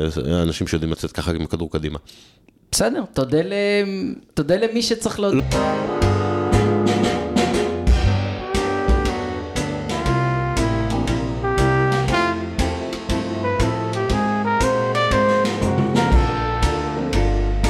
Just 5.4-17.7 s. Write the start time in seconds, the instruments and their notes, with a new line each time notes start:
5.51 upright bass D#2, hollow-body jazz guitar G#2 G3 C4 D#4, trombone section D#3 G3 G#3 C4, kick, hi-hat pedal, ride
5.85 trombone section D3 B3 F4 G#4, muted upright bass stroke
6.01 upright bass G2, hollow-body jazz guitar G3 B3 F4 G#4, kick, ride
6.52 upright bass G#2, hollow-body jazz guitar G3 B3 F4 G#4, snare, hi-hat pedal
6.86 snare
7.02 upright bass E2, hollow-body jazz guitar G3 B3 F4 G#4, snare
7.36 snare
7.53 upright bass F2, hollow-body jazz guitar G3 B3 F4 G#4, snare, hi-hat pedal
7.87 kick, crash
8.03 upright bass G2, hollow-body jazz guitar G2 F#3 B3 D4, trombone section D3 B3 D4 G4, kick
8.38 trumpet G4, muted upright bass stroke
8.54 upright bass F#2, hollow-body jazz guitar G2 F#3 B3 D4, kick, snare, hi-hat pedal, ride
8.88 grand piano G3 A3 B3 D4 F#4, kick, ride
9.05 upright bass E2, hollow-body jazz guitar G2 F#3 B3 D4, kick, ride
9.09 trumpet F#4
9.55 upright bass D2, hollow-body jazz guitar G2 F#3 B3 D4, kick, hi-hat pedal, ride
9.89 trumpet F4, snare, ride
10.05 upright bass C2, hollow-body jazz guitar C3 G3 A#3 E4, trombone section C3 A#3 C4, kick, ride
10.56 upright bass A1, hollow-body jazz guitar C3 G3 A#3 E4, trumpet E4, kick, hi-hat pedal, ride
10.90 grand piano E3 A#3 C4 D4 G4, ride
11.07 upright bass A#1, hollow-body jazz guitar C3 G3 A#3 E4, kick, ride
11.44 trumpet G4
11.57 upright bass C2, hollow-body jazz guitar C3 G3 A#3 E4, kick, hi-hat pedal, ride
11.92 snare, ride
12.07 upright bass F2, trombone section F3 A3 E4, hollow-body jazz guitar F3 A3 C4 E4, grand piano F3 A3 C4 E4 G4, kick, ride
12.13 trumpet F4
12.58 upright bass E2, hollow-body jazz guitar F3 A3 C4 E4, grand piano F3 A3 C4 E4 G4, kick, hi-hat pedal, ride
12.92 muted upright bass stroke, ride
13.09 upright bass G2, hollow-body jazz guitar F3 A3 C4 E4, kick, ride
13.44 trumpet B4
13.59 upright bass A2, hollow-body jazz guitar F3 A3 C4 E4, kick, hi-hat pedal, ride
13.63 trumpet A4
13.93 trumpet G4, ride
14.09 upright bass G#2, hollow-body jazz guitar G#3 C4 F#4 A#4, trombone section G#3 A#3 F#4, kick, ride
14.13 trumpet G#4
14.45 trumpet A#4
14.60 upright bass A#2, hollow-body jazz guitar G#3 C4 F#4 A#4, trumpet C5, kick, hi-hat pedal, ride
14.95 trumpet D5, ride
15.10 upright bass G#2, hollow-body jazz guitar G#3 C4 F#4 A#4, trumpet C5, kick, ride
15.28 snare
15.44 trumpet D#4, snare, ride
15.61 upright bass F#2, hollow-body jazz guitar G#3 C4 F#4 A#4, hi-hat pedal, mid tom
15.65 trumpet F#4
15.78 mid tom
15.94 grand piano F3 A#3 C4 D4 A4, trumpet A#4, snare
16.11 upright bass A#1, trombone section D3 A3 F4, hollow-body jazz guitar A#3 D4 F4 A4, kick, crash
16.16 trumpet A4
16.62 upright bass D2, hollow-body jazz guitar A#3 D4 F4 A4, kick, hi-hat pedal, ride
16.96 grand piano F3 A#3 C4 D4 A4
17.13 upright bass G1, hollow-body jazz guitar A#3 D4 F4 A4, kick, ride
17.63 upright bass A1, hollow-body jazz guitar A#3 D4 F4 A4, kick, hi-hat pedal, ride